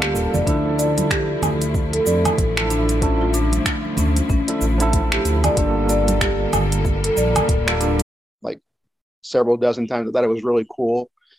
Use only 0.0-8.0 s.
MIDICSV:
0, 0, Header, 1, 6, 480
1, 0, Start_track
1, 0, Key_signature, -1, "minor"
1, 0, Tempo, 638298
1, 351, Time_signature, 4, 2, 24, 8
1, 6035, End_track
2, 0, Start_track
2, 0, Title_t, "Marimba"
2, 0, Program_c, 0, 12
2, 12, Note_on_c, 0, 67, 77
2, 69, Note_off_c, 0, 67, 0
2, 255, Note_on_c, 0, 74, 70
2, 347, Note_off_c, 0, 74, 0
2, 352, Note_on_c, 0, 62, 67
2, 432, Note_off_c, 0, 62, 0
2, 591, Note_on_c, 0, 74, 72
2, 821, Note_off_c, 0, 74, 0
2, 831, Note_on_c, 0, 67, 82
2, 1301, Note_off_c, 0, 67, 0
2, 1455, Note_on_c, 0, 69, 73
2, 1542, Note_off_c, 0, 69, 0
2, 1553, Note_on_c, 0, 74, 70
2, 2022, Note_off_c, 0, 74, 0
2, 2032, Note_on_c, 0, 62, 70
2, 2167, Note_off_c, 0, 62, 0
2, 2272, Note_on_c, 0, 61, 76
2, 2400, Note_off_c, 0, 61, 0
2, 2415, Note_on_c, 0, 65, 68
2, 2502, Note_off_c, 0, 65, 0
2, 2512, Note_on_c, 0, 62, 74
2, 2982, Note_off_c, 0, 62, 0
2, 2990, Note_on_c, 0, 61, 69
2, 3126, Note_off_c, 0, 61, 0
2, 3232, Note_on_c, 0, 61, 77
2, 3702, Note_off_c, 0, 61, 0
2, 3853, Note_on_c, 0, 67, 80
2, 3909, Note_off_c, 0, 67, 0
2, 4094, Note_on_c, 0, 74, 76
2, 4187, Note_off_c, 0, 74, 0
2, 4191, Note_on_c, 0, 62, 71
2, 4272, Note_off_c, 0, 62, 0
2, 4432, Note_on_c, 0, 74, 76
2, 4662, Note_off_c, 0, 74, 0
2, 4672, Note_on_c, 0, 67, 83
2, 5142, Note_off_c, 0, 67, 0
2, 5296, Note_on_c, 0, 69, 74
2, 5383, Note_off_c, 0, 69, 0
2, 5392, Note_on_c, 0, 74, 74
2, 5862, Note_off_c, 0, 74, 0
2, 5871, Note_on_c, 0, 62, 70
2, 6006, Note_off_c, 0, 62, 0
2, 6035, End_track
3, 0, Start_track
3, 0, Title_t, "Tine electric piano"
3, 0, Program_c, 1, 4
3, 0, Note_on_c, 1, 55, 89
3, 0, Note_on_c, 1, 58, 85
3, 0, Note_on_c, 1, 65, 79
3, 0, Note_on_c, 1, 69, 99
3, 321, Note_off_c, 1, 55, 0
3, 326, Note_off_c, 1, 58, 0
3, 330, Note_off_c, 1, 65, 0
3, 335, Note_off_c, 1, 69, 0
3, 337, Note_on_c, 1, 53, 83
3, 348, Note_on_c, 1, 62, 83
3, 357, Note_on_c, 1, 64, 81
3, 368, Note_on_c, 1, 69, 94
3, 1892, Note_off_c, 1, 53, 0
3, 1898, Note_off_c, 1, 62, 0
3, 1902, Note_off_c, 1, 64, 0
3, 1908, Note_off_c, 1, 69, 0
3, 1926, Note_on_c, 1, 53, 77
3, 1932, Note_on_c, 1, 62, 69
3, 1936, Note_on_c, 1, 64, 71
3, 1942, Note_on_c, 1, 69, 81
3, 2244, Note_off_c, 1, 53, 0
3, 2247, Note_off_c, 1, 62, 0
3, 2249, Note_off_c, 1, 64, 0
3, 2252, Note_off_c, 1, 69, 0
3, 2264, Note_on_c, 1, 53, 73
3, 2269, Note_on_c, 1, 62, 66
3, 2274, Note_on_c, 1, 64, 69
3, 2279, Note_on_c, 1, 69, 78
3, 2492, Note_off_c, 1, 53, 0
3, 2494, Note_off_c, 1, 62, 0
3, 2497, Note_off_c, 1, 64, 0
3, 2499, Note_off_c, 1, 69, 0
3, 3364, Note_on_c, 1, 53, 75
3, 3370, Note_on_c, 1, 62, 70
3, 3373, Note_on_c, 1, 64, 71
3, 3380, Note_on_c, 1, 69, 81
3, 3487, Note_off_c, 1, 53, 0
3, 3490, Note_off_c, 1, 62, 0
3, 3492, Note_off_c, 1, 64, 0
3, 3496, Note_off_c, 1, 69, 0
3, 3596, Note_on_c, 1, 53, 94
3, 3607, Note_on_c, 1, 50, 88
3, 3616, Note_on_c, 1, 64, 90
3, 3626, Note_on_c, 1, 69, 107
3, 4159, Note_off_c, 1, 53, 0
3, 4164, Note_off_c, 1, 50, 0
3, 4169, Note_off_c, 1, 64, 0
3, 4173, Note_on_c, 1, 55, 86
3, 4174, Note_off_c, 1, 69, 0
3, 4184, Note_on_c, 1, 58, 82
3, 4191, Note_on_c, 1, 65, 85
3, 4202, Note_on_c, 1, 69, 99
3, 5730, Note_off_c, 1, 55, 0
3, 5735, Note_off_c, 1, 58, 0
3, 5739, Note_off_c, 1, 65, 0
3, 5744, Note_off_c, 1, 69, 0
3, 5765, Note_on_c, 1, 55, 77
3, 5771, Note_on_c, 1, 58, 70
3, 5776, Note_on_c, 1, 65, 74
3, 5781, Note_on_c, 1, 69, 91
3, 6035, Note_off_c, 1, 55, 0
3, 6035, Note_off_c, 1, 58, 0
3, 6035, Note_off_c, 1, 65, 0
3, 6035, Note_off_c, 1, 69, 0
3, 6035, End_track
4, 0, Start_track
4, 0, Title_t, "String section"
4, 0, Program_c, 2, 48
4, 0, Note_on_c, 2, 50, 72
4, 0, Note_on_c, 2, 55, 77
4, 0, Note_on_c, 2, 58, 85
4, 0, Note_on_c, 2, 69, 74
4, 322, Note_off_c, 2, 50, 0
4, 322, Note_off_c, 2, 69, 0
4, 323, Note_off_c, 2, 55, 0
4, 323, Note_off_c, 2, 58, 0
4, 353, Note_on_c, 2, 53, 86
4, 354, Note_on_c, 2, 57, 70
4, 354, Note_on_c, 2, 64, 68
4, 355, Note_on_c, 2, 50, 75
4, 4162, Note_off_c, 2, 53, 0
4, 4163, Note_off_c, 2, 50, 0
4, 4163, Note_off_c, 2, 57, 0
4, 4163, Note_off_c, 2, 64, 0
4, 4190, Note_on_c, 2, 50, 69
4, 4190, Note_on_c, 2, 55, 75
4, 4190, Note_on_c, 2, 58, 85
4, 4191, Note_on_c, 2, 69, 72
4, 6035, Note_off_c, 2, 50, 0
4, 6035, Note_off_c, 2, 55, 0
4, 6035, Note_off_c, 2, 58, 0
4, 6035, Note_off_c, 2, 69, 0
4, 6035, End_track
5, 0, Start_track
5, 0, Title_t, "Analog synth bass"
5, 0, Program_c, 3, 38
5, 0, Note_on_c, 3, 38, 100
5, 110, Note_on_c, 3, 26, 96
5, 121, Note_off_c, 3, 38, 0
5, 208, Note_off_c, 3, 26, 0
5, 254, Note_on_c, 3, 29, 85
5, 321, Note_off_c, 3, 29, 0
5, 352, Note_on_c, 3, 38, 97
5, 1022, Note_off_c, 3, 38, 0
5, 1074, Note_on_c, 3, 38, 81
5, 1503, Note_off_c, 3, 38, 0
5, 1555, Note_on_c, 3, 41, 83
5, 1731, Note_off_c, 3, 41, 0
5, 1791, Note_on_c, 3, 33, 91
5, 2701, Note_off_c, 3, 33, 0
5, 2992, Note_on_c, 3, 38, 86
5, 3169, Note_off_c, 3, 38, 0
5, 3231, Note_on_c, 3, 33, 94
5, 3328, Note_off_c, 3, 33, 0
5, 3470, Note_on_c, 3, 33, 96
5, 3901, Note_off_c, 3, 33, 0
5, 3949, Note_on_c, 3, 38, 94
5, 4128, Note_off_c, 3, 38, 0
5, 4190, Note_on_c, 3, 31, 97
5, 4861, Note_off_c, 3, 31, 0
5, 4910, Note_on_c, 3, 31, 87
5, 5341, Note_off_c, 3, 31, 0
5, 5393, Note_on_c, 3, 34, 83
5, 5570, Note_off_c, 3, 34, 0
5, 5630, Note_on_c, 3, 26, 88
5, 6035, Note_off_c, 3, 26, 0
5, 6035, End_track
6, 0, Start_track
6, 0, Title_t, "Drums"
6, 15, Note_on_c, 9, 26, 72
6, 90, Note_off_c, 9, 26, 0
6, 116, Note_on_c, 9, 69, 71
6, 191, Note_off_c, 9, 69, 0
6, 258, Note_on_c, 9, 69, 45
6, 261, Note_on_c, 9, 64, 77
6, 334, Note_off_c, 9, 69, 0
6, 336, Note_off_c, 9, 64, 0
6, 352, Note_on_c, 9, 36, 96
6, 356, Note_on_c, 9, 42, 50
6, 357, Note_on_c, 9, 69, 31
6, 427, Note_off_c, 9, 36, 0
6, 431, Note_off_c, 9, 42, 0
6, 432, Note_off_c, 9, 69, 0
6, 595, Note_on_c, 9, 42, 29
6, 596, Note_on_c, 9, 69, 73
6, 670, Note_off_c, 9, 42, 0
6, 671, Note_off_c, 9, 69, 0
6, 735, Note_on_c, 9, 42, 41
6, 736, Note_on_c, 9, 69, 45
6, 738, Note_on_c, 9, 63, 58
6, 810, Note_off_c, 9, 42, 0
6, 811, Note_off_c, 9, 69, 0
6, 813, Note_off_c, 9, 63, 0
6, 833, Note_on_c, 9, 36, 103
6, 834, Note_on_c, 9, 26, 69
6, 834, Note_on_c, 9, 42, 50
6, 834, Note_on_c, 9, 69, 30
6, 908, Note_off_c, 9, 36, 0
6, 909, Note_off_c, 9, 26, 0
6, 909, Note_off_c, 9, 42, 0
6, 910, Note_off_c, 9, 69, 0
6, 1072, Note_on_c, 9, 64, 83
6, 1074, Note_on_c, 9, 42, 30
6, 1074, Note_on_c, 9, 77, 58
6, 1075, Note_on_c, 9, 69, 77
6, 1147, Note_off_c, 9, 64, 0
6, 1149, Note_off_c, 9, 42, 0
6, 1149, Note_off_c, 9, 77, 0
6, 1150, Note_off_c, 9, 69, 0
6, 1215, Note_on_c, 9, 42, 39
6, 1216, Note_on_c, 9, 69, 42
6, 1290, Note_off_c, 9, 42, 0
6, 1291, Note_off_c, 9, 69, 0
6, 1312, Note_on_c, 9, 36, 100
6, 1313, Note_on_c, 9, 69, 32
6, 1387, Note_off_c, 9, 36, 0
6, 1388, Note_off_c, 9, 69, 0
6, 1454, Note_on_c, 9, 42, 48
6, 1529, Note_off_c, 9, 42, 0
6, 1552, Note_on_c, 9, 69, 80
6, 1627, Note_off_c, 9, 69, 0
6, 1692, Note_on_c, 9, 62, 30
6, 1695, Note_on_c, 9, 42, 37
6, 1695, Note_on_c, 9, 77, 73
6, 1696, Note_on_c, 9, 69, 41
6, 1699, Note_on_c, 9, 64, 76
6, 1767, Note_off_c, 9, 62, 0
6, 1770, Note_off_c, 9, 42, 0
6, 1770, Note_off_c, 9, 77, 0
6, 1771, Note_off_c, 9, 69, 0
6, 1774, Note_off_c, 9, 64, 0
6, 1791, Note_on_c, 9, 36, 108
6, 1793, Note_on_c, 9, 42, 52
6, 1794, Note_on_c, 9, 69, 33
6, 1866, Note_off_c, 9, 36, 0
6, 1868, Note_off_c, 9, 42, 0
6, 1869, Note_off_c, 9, 69, 0
6, 1935, Note_on_c, 9, 26, 74
6, 2010, Note_off_c, 9, 26, 0
6, 2034, Note_on_c, 9, 42, 43
6, 2034, Note_on_c, 9, 69, 69
6, 2109, Note_off_c, 9, 42, 0
6, 2110, Note_off_c, 9, 69, 0
6, 2173, Note_on_c, 9, 62, 30
6, 2174, Note_on_c, 9, 42, 41
6, 2175, Note_on_c, 9, 69, 40
6, 2248, Note_off_c, 9, 62, 0
6, 2249, Note_off_c, 9, 42, 0
6, 2250, Note_off_c, 9, 69, 0
6, 2271, Note_on_c, 9, 36, 96
6, 2272, Note_on_c, 9, 42, 51
6, 2273, Note_on_c, 9, 69, 29
6, 2346, Note_off_c, 9, 36, 0
6, 2347, Note_off_c, 9, 42, 0
6, 2348, Note_off_c, 9, 69, 0
6, 2419, Note_on_c, 9, 63, 33
6, 2494, Note_off_c, 9, 63, 0
6, 2511, Note_on_c, 9, 42, 29
6, 2512, Note_on_c, 9, 69, 70
6, 2587, Note_off_c, 9, 42, 0
6, 2587, Note_off_c, 9, 69, 0
6, 2647, Note_on_c, 9, 63, 50
6, 2653, Note_on_c, 9, 42, 43
6, 2654, Note_on_c, 9, 69, 43
6, 2723, Note_off_c, 9, 63, 0
6, 2728, Note_off_c, 9, 42, 0
6, 2729, Note_off_c, 9, 69, 0
6, 2751, Note_on_c, 9, 26, 68
6, 2751, Note_on_c, 9, 36, 93
6, 2751, Note_on_c, 9, 42, 52
6, 2752, Note_on_c, 9, 69, 30
6, 2826, Note_off_c, 9, 26, 0
6, 2826, Note_off_c, 9, 36, 0
6, 2826, Note_off_c, 9, 42, 0
6, 2827, Note_off_c, 9, 69, 0
6, 2896, Note_on_c, 9, 63, 32
6, 2972, Note_off_c, 9, 63, 0
6, 2985, Note_on_c, 9, 64, 78
6, 2990, Note_on_c, 9, 42, 29
6, 2991, Note_on_c, 9, 69, 78
6, 3060, Note_off_c, 9, 64, 0
6, 3065, Note_off_c, 9, 42, 0
6, 3066, Note_off_c, 9, 69, 0
6, 3132, Note_on_c, 9, 42, 44
6, 3133, Note_on_c, 9, 69, 42
6, 3139, Note_on_c, 9, 63, 34
6, 3207, Note_off_c, 9, 42, 0
6, 3208, Note_off_c, 9, 69, 0
6, 3214, Note_off_c, 9, 63, 0
6, 3230, Note_on_c, 9, 69, 31
6, 3231, Note_on_c, 9, 36, 102
6, 3306, Note_off_c, 9, 36, 0
6, 3306, Note_off_c, 9, 69, 0
6, 3370, Note_on_c, 9, 42, 54
6, 3445, Note_off_c, 9, 42, 0
6, 3469, Note_on_c, 9, 69, 70
6, 3544, Note_off_c, 9, 69, 0
6, 3611, Note_on_c, 9, 42, 40
6, 3612, Note_on_c, 9, 69, 36
6, 3686, Note_off_c, 9, 42, 0
6, 3687, Note_off_c, 9, 69, 0
6, 3709, Note_on_c, 9, 42, 52
6, 3710, Note_on_c, 9, 69, 32
6, 3711, Note_on_c, 9, 36, 106
6, 3785, Note_off_c, 9, 42, 0
6, 3785, Note_off_c, 9, 69, 0
6, 3786, Note_off_c, 9, 36, 0
6, 3850, Note_on_c, 9, 26, 72
6, 3925, Note_off_c, 9, 26, 0
6, 3950, Note_on_c, 9, 42, 46
6, 3951, Note_on_c, 9, 69, 66
6, 4025, Note_off_c, 9, 42, 0
6, 4026, Note_off_c, 9, 69, 0
6, 4090, Note_on_c, 9, 42, 43
6, 4090, Note_on_c, 9, 77, 59
6, 4091, Note_on_c, 9, 69, 42
6, 4093, Note_on_c, 9, 64, 70
6, 4165, Note_off_c, 9, 42, 0
6, 4165, Note_off_c, 9, 77, 0
6, 4166, Note_off_c, 9, 69, 0
6, 4169, Note_off_c, 9, 64, 0
6, 4189, Note_on_c, 9, 42, 52
6, 4190, Note_on_c, 9, 69, 31
6, 4191, Note_on_c, 9, 36, 92
6, 4264, Note_off_c, 9, 42, 0
6, 4265, Note_off_c, 9, 69, 0
6, 4266, Note_off_c, 9, 36, 0
6, 4431, Note_on_c, 9, 42, 30
6, 4432, Note_on_c, 9, 69, 71
6, 4506, Note_off_c, 9, 42, 0
6, 4507, Note_off_c, 9, 69, 0
6, 4573, Note_on_c, 9, 42, 47
6, 4574, Note_on_c, 9, 63, 64
6, 4574, Note_on_c, 9, 69, 40
6, 4648, Note_off_c, 9, 42, 0
6, 4649, Note_off_c, 9, 69, 0
6, 4650, Note_off_c, 9, 63, 0
6, 4671, Note_on_c, 9, 26, 72
6, 4671, Note_on_c, 9, 36, 96
6, 4671, Note_on_c, 9, 42, 55
6, 4672, Note_on_c, 9, 69, 30
6, 4746, Note_off_c, 9, 36, 0
6, 4747, Note_off_c, 9, 26, 0
6, 4747, Note_off_c, 9, 42, 0
6, 4747, Note_off_c, 9, 69, 0
6, 4911, Note_on_c, 9, 42, 31
6, 4911, Note_on_c, 9, 77, 66
6, 4912, Note_on_c, 9, 64, 82
6, 4912, Note_on_c, 9, 69, 76
6, 4986, Note_off_c, 9, 42, 0
6, 4986, Note_off_c, 9, 77, 0
6, 4987, Note_off_c, 9, 69, 0
6, 4988, Note_off_c, 9, 64, 0
6, 5055, Note_on_c, 9, 42, 44
6, 5056, Note_on_c, 9, 69, 43
6, 5130, Note_off_c, 9, 42, 0
6, 5131, Note_off_c, 9, 69, 0
6, 5150, Note_on_c, 9, 36, 106
6, 5153, Note_on_c, 9, 69, 32
6, 5226, Note_off_c, 9, 36, 0
6, 5228, Note_off_c, 9, 69, 0
6, 5295, Note_on_c, 9, 42, 54
6, 5370, Note_off_c, 9, 42, 0
6, 5393, Note_on_c, 9, 69, 76
6, 5468, Note_off_c, 9, 69, 0
6, 5530, Note_on_c, 9, 62, 34
6, 5534, Note_on_c, 9, 42, 42
6, 5534, Note_on_c, 9, 77, 77
6, 5535, Note_on_c, 9, 69, 39
6, 5538, Note_on_c, 9, 64, 68
6, 5605, Note_off_c, 9, 62, 0
6, 5609, Note_off_c, 9, 42, 0
6, 5609, Note_off_c, 9, 77, 0
6, 5610, Note_off_c, 9, 69, 0
6, 5613, Note_off_c, 9, 64, 0
6, 5630, Note_on_c, 9, 36, 96
6, 5632, Note_on_c, 9, 42, 55
6, 5633, Note_on_c, 9, 69, 32
6, 5706, Note_off_c, 9, 36, 0
6, 5707, Note_off_c, 9, 42, 0
6, 5708, Note_off_c, 9, 69, 0
6, 5773, Note_on_c, 9, 26, 74
6, 5848, Note_off_c, 9, 26, 0
6, 5871, Note_on_c, 9, 42, 52
6, 5872, Note_on_c, 9, 69, 64
6, 5946, Note_off_c, 9, 42, 0
6, 5947, Note_off_c, 9, 69, 0
6, 6012, Note_on_c, 9, 42, 41
6, 6012, Note_on_c, 9, 62, 35
6, 6035, Note_off_c, 9, 42, 0
6, 6035, Note_off_c, 9, 62, 0
6, 6035, End_track
0, 0, End_of_file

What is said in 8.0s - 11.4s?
like several dozen times. I thought it was really cool.